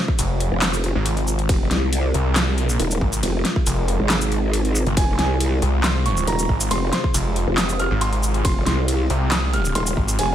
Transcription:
Already playing: C3 G#3 F4 C5
0.08 kick
0.19 F1, closed hi-hat, ride, shaker
0.40 closed hi-hat
0.52 F1
0.62 snare, clap, closed hi-hat, ride, shaker
0.73 shaker
0.84 closed hi-hat
0.95 G#1
1.06 closed hi-hat, ride
1.17 closed hi-hat
1.27 shaker
1.39 closed hi-hat
1.49 F1 A#4, kick, closed hi-hat, ride
1.71 C2, snare, closed hi-hat
1.93 closed hi-hat, ride
2.14 C2, closed hi-hat
2.36 snare, clap, closed hi-hat, ride, shaker
2.58 B1, closed hi-hat
2.69 shaker
2.80 D#1, closed hi-hat, ride
2.91 closed hi-hat, shaker
3.01 G#1, kick
3.13 closed hi-hat, shaker
3.23 F1, closed hi-hat, ride
3.45 snare, closed hi-hat
3.56 kick
3.67 F1, closed hi-hat, ride, shaker
3.88 closed hi-hat
4.00 G#1
4.10 snare, clap, closed hi-hat, ride, shaker
4.21 shaker
4.32 closed hi-hat
4.53 closed hi-hat, ride
4.65 closed hi-hat
4.75 shaker
4.87 G1, closed hi-hat
4.97 F1 C5 G#5, kick, closed hi-hat, ride
5.19 C2 G#5, snare, closed hi-hat
5.40 closed hi-hat, ride
5.62 C2, closed hi-hat
5.84 C6, snare, clap, closed hi-hat, ride, shaker
6.06 C#6, closed hi-hat
6.17 shaker
6.27 D#1 A#5, closed hi-hat, ride
6.39 closed hi-hat, shaker
6.49 G#1, kick
6.61 closed hi-hat, shaker
6.71 F1 C6, closed hi-hat, ride
6.93 C6, snare, closed hi-hat
7.04 kick
7.14 F1, closed hi-hat, ride, shaker
7.36 closed hi-hat
7.47 F1
7.58 D#6, snare, clap, closed hi-hat, ride, shaker
7.69 shaker
7.79 F6, closed hi-hat
7.91 G#1
8.01 C6, closed hi-hat, ride
8.13 closed hi-hat
8.23 shaker
8.34 closed hi-hat
8.45 F1 G4 C6, kick, closed hi-hat, ride
8.66 C2 C6, snare, closed hi-hat
8.88 closed hi-hat, ride
9.10 C2, closed hi-hat
9.32 D#6, snare, clap, closed hi-hat, ride, shaker
9.53 F6, closed hi-hat
9.65 shaker
9.75 D#1 C6, closed hi-hat, ride
9.87 closed hi-hat, shaker
9.97 G#1, kick
10.08 closed hi-hat, shaker
10.19 F1 G#5, closed hi-hat, ride

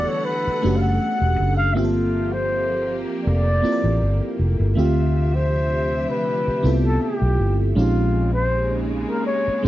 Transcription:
Already playing: D3 E3 G3 A3 B3 D4 F#4 G4 A4 F#5
0.08 C#5
0.25 B4
0.47 muted fingered electric bass stroke
0.62 F#1 A3 C#4 D4 F#4 G4
0.76 F5
0.81 F#5
1.21 E1
1.40 F#1
1.57 F5
1.74 G1 F3 A#3 C4 F4 G4 E5
1.84 A4
2.32 C5
3.24 F1 D5
3.62 A#3 C4 E4 F4 A4
3.72 A#4
3.84 A1
4.02 G1
4.39 F1
4.60 G1
4.75 D2 C3 D3 F3 A3 C4 F4 G4 E5
5.35 C5
6.10 B4
6.48 muted fingered electric bass stroke
6.63 C2 B3 C4 E4 F4 A4
6.85 A4
7.02 G4
7.22 B1
7.39 G1
7.75 A#1 C#3 G#3 A#3 C4 C#4 D#4 F4 G4
8.34 C5
9.09 A#4
9.27 C#5
9.48 muted fingered electric bass stroke
9.62 G#3 C4 C#4 C5

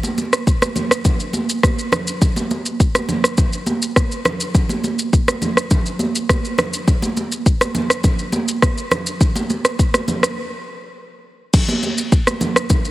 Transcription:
0.03 high conga, shaker
0.18 high conga, shaker
0.33 cross-stick, shaker
0.47 kick, shaker
0.62 cross-stick, high conga, shaker
0.76 high conga, low conga, shaker
0.91 cross-stick, shaker
1.05 kick, low conga, shaker
1.20 shaker
1.33 high conga, shaker
1.49 shaker
1.63 kick, cross-stick, high conga, shaker
1.79 shaker
1.92 cross-stick, low conga, shaker
2.07 shaker
2.22 kick, low conga, shaker
2.36 high conga, shaker
2.51 high conga, shaker
2.66 shaker
2.80 kick, shaker
2.95 cross-stick, high conga, shaker
3.09 high conga, low conga, shaker
3.24 cross-stick, shaker
3.37 kick, low conga, shaker
3.53 shaker
3.66 high conga, shaker
3.82 shaker
3.96 kick, cross-stick, high conga, shaker
4.12 shaker
4.25 cross-stick, low conga, shaker
4.41 shaker
4.55 kick, low conga, shaker
4.69 high conga, shaker
4.84 high conga, shaker
4.99 shaker
5.13 kick, shaker
5.28 cross-stick, high conga, shaker
5.42 high conga, low conga, shaker
5.57 cross-stick, shaker
5.71 kick, low conga, shaker
5.86 shaker
5.99 high conga, shaker
6.15 shaker
6.29 kick, cross-stick, high conga, shaker
6.45 shaker
6.58 cross-stick, low conga, shaker
6.73 shaker
6.88 kick, low conga, shaker
7.02 high conga, shaker
7.17 high conga, shaker
7.32 shaker
7.46 kick, shaker
7.61 cross-stick, high conga, shaker
7.75 high conga, low conga, shaker
7.90 cross-stick, shaker
8.04 kick, low conga, shaker
8.19 shaker
8.32 high conga, shaker
8.48 shaker
8.62 kick, cross-stick, high conga, shaker
8.78 shaker
8.91 cross-stick, low conga, shaker
9.07 shaker
9.21 kick, low conga, shaker
9.36 high conga, shaker
9.50 high conga, shaker
9.65 cross-stick, shaker
9.79 kick, shaker
9.94 cross-stick, high conga, shaker
10.08 high conga, low conga, shaker
10.23 cross-stick, shaker
11.54 kick, crash, low conga, shaker
11.68 high conga, shaker
11.83 high conga, shaker
11.98 shaker
12.12 kick, shaker
12.27 cross-stick, high conga, shaker
12.41 high conga, low conga, shaker
12.56 cross-stick, shaker
12.70 kick, low conga, shaker
12.85 shaker

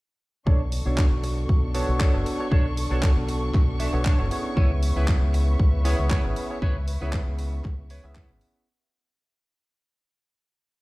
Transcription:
0.46 B1 D4 A4 C#5 C#6, kick
0.72 muted clean electric guitar stroke, open hi-hat
0.85 B1 B3 D4 F#4 A4 C#5 C#6
0.98 kick, clap
1.12 B1
1.23 muted clean electric guitar stroke, open hi-hat
1.37 muted clean electric guitar stroke
1.49 B1, kick
1.74 B3 D4 F#4 A4 C#5, open hi-hat
1.89 B1
2.00 D4 A4 C#5, kick, clap
2.13 F#1 B3 D4 F#4 A4 C#5
2.26 muted clean electric guitar stroke, open hi-hat
2.39 B3 D4 F#4 A4 C#5, muted clean electric guitar stroke
2.51 B1 D4 A4 C#5, kick
2.77 muted clean electric guitar stroke, open hi-hat
2.90 B1 B3 D4 F#4 A4 C#5
3.03 kick, clap
3.17 B1
3.28 muted clean electric guitar stroke, open hi-hat
3.42 muted clean electric guitar stroke
3.54 B1, kick, clap
3.79 D4 A4 E5, open hi-hat
3.93 B1 B3 D4 F#4 A4 C#5
4.05 D4 A4 C#5, kick, clap
4.19 F#1 B3 D4 F#4 A4 C#5
4.30 B3 C#4 E4 G#4 C#5, muted clean electric guitar stroke, open hi-hat
4.45 muted clean electric guitar stroke
4.56 C#2 E4 B4 C#5 E5, kick
4.83 muted clean electric guitar stroke, open hi-hat
4.96 C#2 B3 C#4 E4 G#4 B4 C#5 E5
5.08 kick, clap
5.22 C#2
5.34 muted clean electric guitar stroke, open hi-hat
5.48 muted clean electric guitar stroke
5.59 C#2, kick
5.84 B3 C#4 E4 G#4 B4 C#5, open hi-hat
5.99 C#2
6.10 E4 B4 C#5, kick, clap
6.24 G#1 B3 C#4 E4 G#4 C#5
6.36 muted clean electric guitar stroke, open hi-hat
6.50 B3 C#4 E4 G#4 C#5, muted clean electric guitar stroke
6.62 C#2 E4 B4 C#5, kick
6.88 muted clean electric guitar stroke, open hi-hat
7.01 C#2 B3 C#4 E4 G#4 B4 C#5 E5
7.13 kick, clap
7.27 C#2
7.39 muted clean electric guitar stroke, open hi-hat
7.53 muted clean electric guitar stroke
7.64 C#2, kick, clap
7.90 E4 B4 C#5, open hi-hat
8.04 C#2 B3 C#4 E4 G#4 E5
8.15 E4 B4 C#5, kick, clap
8.30 G#1
8.41 muted clean electric guitar stroke, open hi-hat
8.56 muted clean electric guitar stroke

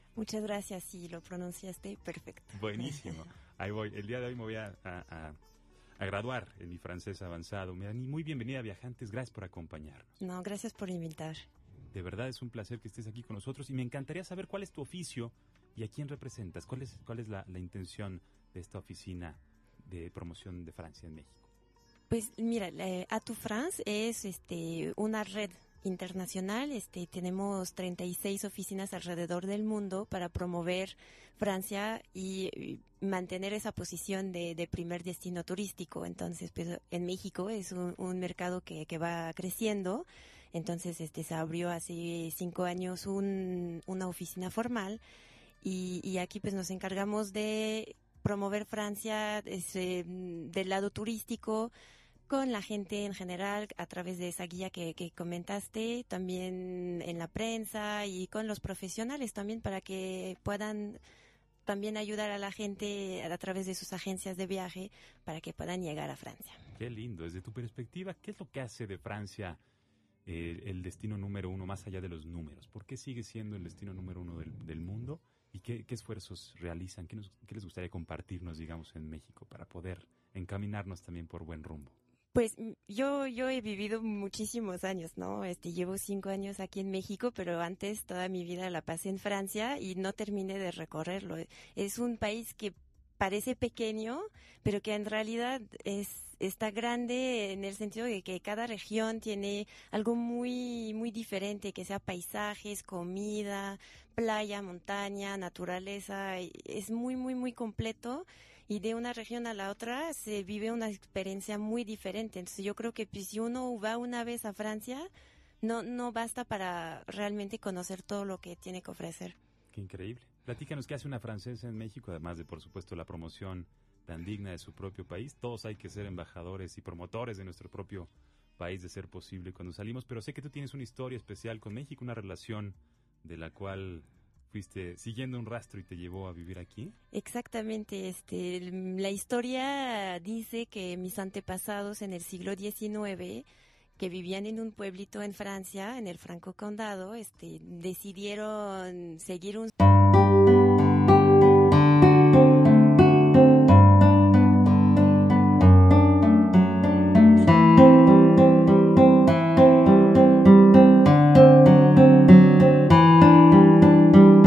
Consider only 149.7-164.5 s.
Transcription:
149.80 G2
150.13 G4
150.47 B3
150.78 D3
151.08 G4
151.41 B3
151.72 D3
152.02 F#4
152.33 C4
152.65 A3
152.99 F#4
153.34 C4
153.68 G2
154.01 D4
154.34 B3
154.66 D3
154.97 D4
155.30 B3
155.61 F#2
155.91 D4
156.22 A3
156.53 F#3
156.83 D4
157.15 A3
157.47 E3
157.77 C4
158.07 G3
158.37 C4
158.67 G3
158.97 C4
159.27 E3
159.57 C4
159.86 G3
160.15 C4
160.45 G3
160.74 C4
161.06 D3
161.35 C4
161.66 F#3
161.97 C4
162.28 F#3
162.60 C4
162.90 E3
163.21 D4
163.52 G3
163.82 D4
164.13 G3

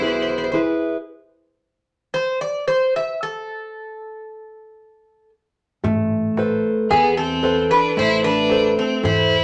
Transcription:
Already playing: B1 B2 E4
0.01 E4 G#4 B4
0.07 C5
0.12 C5
0.22 C5
0.29 C5
0.38 C5
0.44 C5
0.52 E4 G#4 B4 C5
2.14 C5
2.41 D5
2.68 C5
2.96 E5
3.23 A4
5.84 A1 A3, darbuka dum
6.37 A4 B4 C5, darbuka tek
6.90 E2 E3 B3 G#4, darbuka tek
7.17 C4 A4
7.43 A4 B4 C5, darbuka tek
7.70 D4 B4
7.97 A1 A3 E4 C5, darbuka tek
8.22 D4 B4, darbuka tek
8.49 A4 C5, darbuka tek
8.77 C4 A4, darbuka tek
9.03 E2 E3 E4 C5, darbuka dum
9.30 darbuka tek

